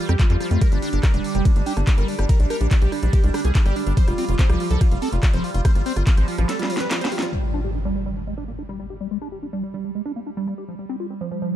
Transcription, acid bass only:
0.09 C4
0.19 A3
0.30 F3
0.40 F3
0.51 A3
0.61 G3
0.72 G#3
0.82 D4
0.93 G4
1.03 D4
1.14 G3
1.24 G3
1.35 G3
1.45 G#3
1.56 G#3
1.66 D4
1.77 A#3
1.87 D4
1.98 G3
2.08 G3
2.19 G4
2.29 G3
2.40 G#3
2.50 D4
2.61 G4
2.71 D4
2.82 G3
2.92 G3
3.03 G3
3.13 G#3
3.24 G#3
3.34 D4
3.45 A#3
3.55 D4
3.66 G3
3.76 G3
3.87 G4
3.97 F3
4.08 G3
4.18 C4
4.29 F4
4.39 C4
4.50 F3
4.60 F3
4.71 F3
4.81 G3
4.91 G3
5.02 C4
5.12 A3
5.23 C4
5.33 F3
5.44 F3
5.54 F4
5.65 F3
5.75 G3
5.86 C4
5.96 F4
6.07 C4
6.17 F3
6.28 F3
6.38 F3
6.49 G3
6.59 G3
6.70 F3
6.80 F3
6.91 F3
7.01 F4
7.12 G4
7.22 F3
7.33 G3
7.43 G#3
7.54 D4
7.64 G4
7.75 D4
7.85 G3
7.96 G3
8.06 G3
8.17 G#3
8.27 G#3
8.38 D4
8.48 A#3
8.59 D4
8.69 G3
8.80 G3
8.90 G4
9.01 G3
9.11 G#3
9.22 D4
9.32 G4
9.43 D4
9.53 G3
9.64 G3
9.74 G3
9.85 G#3
9.95 G#3
10.06 D4
10.16 A#3
10.27 D4
10.37 G3
10.47 G3
10.58 G4
10.68 F3
10.79 G3
10.89 C4
11.00 F4
11.10 C4
11.21 F3
11.31 F3
11.42 F3

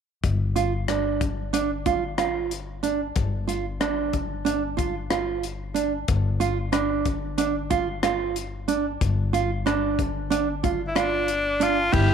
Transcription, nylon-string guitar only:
0.56 F4
0.88 D4
1.53 D4
1.86 F4
2.18 F4
2.83 D4
3.48 F4
3.80 D4
4.45 D4
4.77 F4
5.10 F4
5.74 D4
6.40 F4
6.72 D4
7.38 D4
7.70 F4
8.03 F4
8.68 D4
9.33 F4
9.66 D4
10.30 D4
10.63 F4
10.95 F4
11.60 D4
11.92 E4

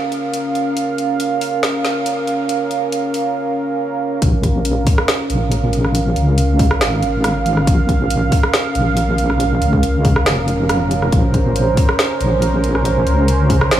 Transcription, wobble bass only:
4.22 A#1
5.30 A#1
6.16 C#2
6.81 G#1
7.67 A#1
8.75 A#1
9.61 C#2
10.26 F1
11.12 A#1
12.20 A#1
13.07 C#2
13.71 G#1

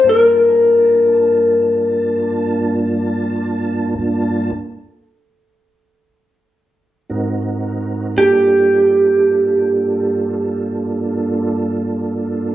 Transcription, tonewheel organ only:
0.04 G2 A#3 D4 F4 A5
3.98 G2 A#3 D4 F4 A5
7.10 G#2 C4 D#4 F#4 A#4
8.17 G2 A#3 D4 F4 A4

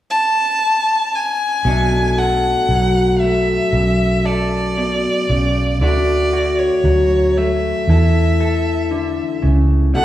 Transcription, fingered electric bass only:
1.65 B1
2.69 B1
3.73 B1
5.29 B1
5.81 D2
6.84 D2
7.87 E2
9.43 C#2
9.94 B1

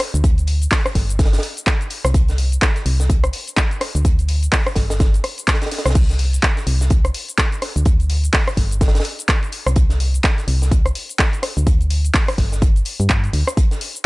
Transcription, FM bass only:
0.14 D2
0.95 G1
2.05 C2
2.86 C2
3.95 D2
4.76 G1
5.86 C2
6.67 C2
7.76 D2
8.57 G1
9.66 C2
10.48 C2
11.57 D2
12.38 G1
13.00 G2
13.33 D2

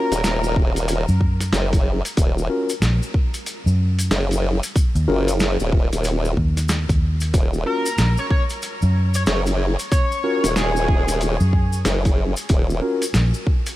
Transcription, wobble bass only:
0.12 D#1
1.53 F#1
2.17 D#1
4.11 F#1
5.08 F#1
5.60 D#1
5.93 D#1
7.34 D#1
9.27 F#1
10.44 D#1
11.85 F#1
12.50 D#1

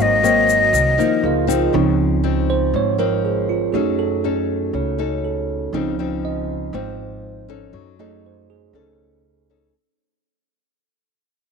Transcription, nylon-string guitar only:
Already playing: G#2 F#3 A#3 C4
0.23 F#3 A#3 C4
0.73 D#3
0.98 F3 A#3 D#4
1.47 F3 C4 D#4
1.73 C#3
2.24 F3 C4 D#4
2.74 G#2
2.98 F3 C4 D#4
3.74 F#3 C#4 D#4 A4
4.24 C#4 D#4 A4
4.74 C#3
4.98 C#4 D#4 A4
5.74 C#3 F3 C4 D#4
5.99 F3 C4 D#4
6.74 G#2 F3 C4 D#4
7.48 C#4 D#4 A4
7.73 F#3
7.99 C#4 D#4 A4
8.74 C#3 C#4 D#4 A4
9.50 C#4 D#4 A4

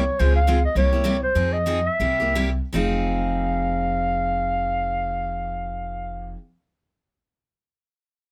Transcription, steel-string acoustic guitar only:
0.19 C#3 G#3 C4 F4 G#4
0.47 C#3 G#3 C4 F4 G#4
0.76 C3 G3 A#3 E4 G4
0.93 A#3 E4 G4
1.04 C3 G3 A#3 E4 G4
1.35 F3 C4 D#4 G#4
1.66 F3 C4 D#4 G#4
2.00 C3 G3 A#3 E4 G4
2.20 A#3 E4 G4
2.35 C3 G3 A#3 E4 G4
2.73 F3 C4 D#4 G#4

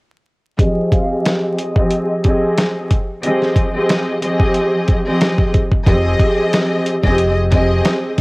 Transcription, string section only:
0.59 F3 C4 G4 G#4 D#5
1.75 F3 C4 G4 G#4 D#5
2.24 F3 C4 G4 G#4 D#5
3.23 F3 C4 G4 G#4 D#5
3.75 F3 C4 G4 G#4 D#5
4.22 F3 C4 G4 G#4 D#5
5.06 F3 C4 G4 G#4 D#5
5.86 F3 C4 G4 G#4 D#5
7.03 F3 C4 G4 G#4 D#5
7.51 F3 C4 G4 G#4 D#5

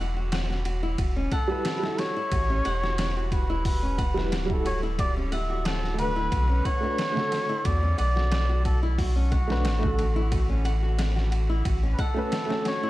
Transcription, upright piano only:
Already playing: F#3 C#4 F#4
1.48 G3 E4 B4
1.79 G3 E4
1.87 A4
4.14 G3 E4 B4
4.46 G3 E4
4.53 A4
5.94 A3
5.98 D3 B4
6.81 A3 D4
6.85 B4
7.12 D3 A3
7.20 A4
9.48 A3 D4
9.52 B4
9.79 A3
9.83 D3 A4
12.14 A3 C#4 B4
12.46 A3 C#4
12.54 A4

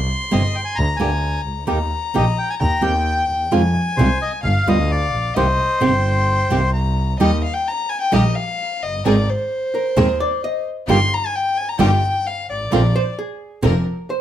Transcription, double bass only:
0.32 G1
0.78 D2
1.01 D2
1.46 C#2
1.69 D#2
2.15 A#1
2.60 D#2
2.84 D#2
3.29 D#2
3.52 F2
3.97 C2
4.44 G1
4.67 D2
5.13 A#1
5.36 C2
5.82 G1
6.51 C2
7.21 D#2
8.13 A#1
8.83 F#1
9.06 G#1
9.97 D#2
10.88 G1
11.79 G1
12.49 G#1
12.71 A#1
13.64 F1

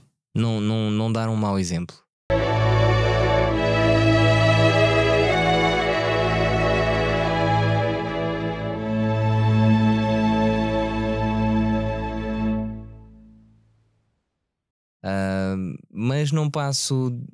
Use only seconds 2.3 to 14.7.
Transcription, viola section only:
Already playing: E3 E4
2.97 E3 E4
3.54 E3 E4
4.11 E3 E4
5.31 E3 E4
6.60 E3 E4
8.06 E3 E4
8.81 A3 E4

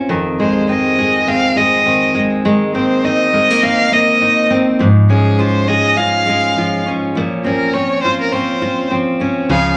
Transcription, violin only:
0.40 C5
0.70 D#5
1.28 F5
1.57 D#5
2.75 C5
3.05 D#5
3.64 F5
3.93 D#5
5.10 G#4
5.39 C5
5.68 D#5
5.97 F5
7.45 A#4
7.74 C#5
8.03 C5
8.21 A#4
8.32 C5
9.50 F5

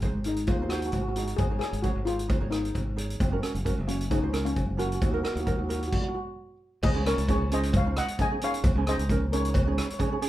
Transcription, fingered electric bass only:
Already playing: G#1
0.14 G#1
0.60 D#2
0.93 G#1
1.38 G#1
1.73 G#1
1.95 G#1
2.41 G#1
2.75 G#1
3.20 F#1
3.55 F#1
3.78 F#1
4.22 C#2
4.56 F#1
5.01 D#2
5.36 D#2
5.59 D#2
6.83 C#2
6.94 C#2
7.18 C#2
8.64 C#2
8.75 C#2
8.98 C#2

